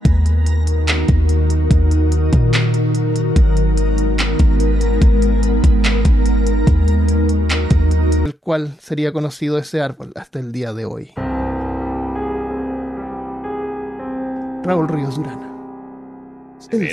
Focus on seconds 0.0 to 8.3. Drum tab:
HH |xxxxxxxx|xxxxxxxx|xxxxxxxx|xxxxxxxx|
CP |----x---|----x---|----x---|----x---|
BD |o----o--|o--o----|o----o--|o--o-o--|

HH |xxxxxxxx|
CP |----x---|
BD |o----o--|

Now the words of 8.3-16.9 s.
el cual sería conocido ese árbol hasta el día de hoy. Raúl Ríos Durana. El